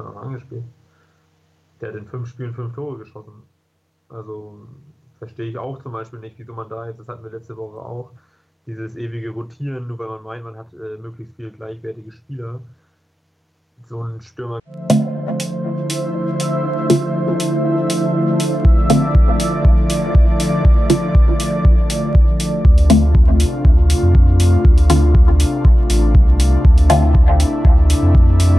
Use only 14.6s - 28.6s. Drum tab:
HH |--o---o---o---o-|--o---o---o---o-|--o---o---o---o-|--o---o---o---o-|
BD |----------------|----------------|o---o---o---o---|o---o---o---o---|

HH |-oo---o---o---o-|-oo---o---o---o-|-oo---o---o---o-|
BD |o---o---o---o---|o---o---o---o---|o---o---o---o---|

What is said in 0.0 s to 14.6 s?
von Anfang an gespielt? Der hat in fünf Spielen fünf Tore geschossen. Also verstehe ich auch zum Beispiel nicht, wieso man da jetzt, das hatten wir letzte Woche auch, dieses ewige Rotieren, nur weil man meint, man hat äh, möglichst viele gleichwertige Spieler. So ein Stürmer